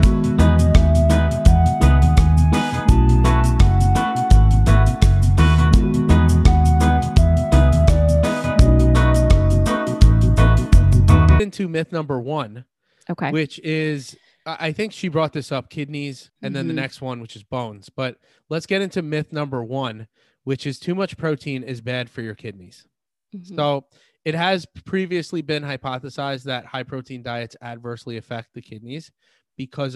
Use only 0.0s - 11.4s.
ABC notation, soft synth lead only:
X:1
M:4/4
L:1/8
Q:"Swing 16ths" 1/4=84
K:E
V:1 name="Soft synth lead"
z d e2 f2 g2 | a2 f4- f z | z2 f2 e2 =d ^d- | d6 z2 |]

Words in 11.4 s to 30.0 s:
into myth number one. Okay. Which is I think she brought this up kidneys and then the Mhm. next one, which is bones. But let's get into myth number one, which is too much protein is bad for your kidneys. Mhm. So it has previously been hypothesized that high protein diets adversely affect the kidneys because